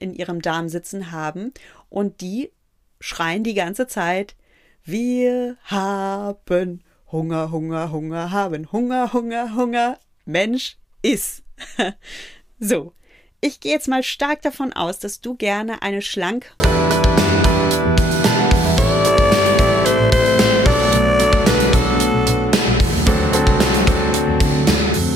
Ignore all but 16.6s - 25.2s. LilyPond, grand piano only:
\new Staff \with { instrumentName = "Grand piano" } { \time 4/4 \key d \mixolydian \tempo 4 = 112 << { a'16 r2 r8. <e'' a''>16 <b' fis''>8 <b' e''>16~ | <b' e''>16 r2. r8. | r1 | r1 | } \\ { <g d' e' b'>8 <g d' e' b'>4 <g d' e' b'>2 r8 | <g c' e' a'>8 <g c' e' a'>4 <g c' e' a'>2 <fis b d' a'>8~ | <fis b d' a'>8 <fis b d' a'>4 <fis b d' a'>2 r8 | <fis c' d' a'>8 <fis c' d' a'>4 <fis c' d' a'>2 r8 | } >> }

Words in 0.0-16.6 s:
in ihrem Darm sitzen haben und die schreien die ganze Zeit, wir haben Hunger, Hunger, Hunger, haben Hunger, Hunger, Hunger. Mensch, iss. so. Ich gehe jetzt mal stark davon aus, dass du gerne eine schlank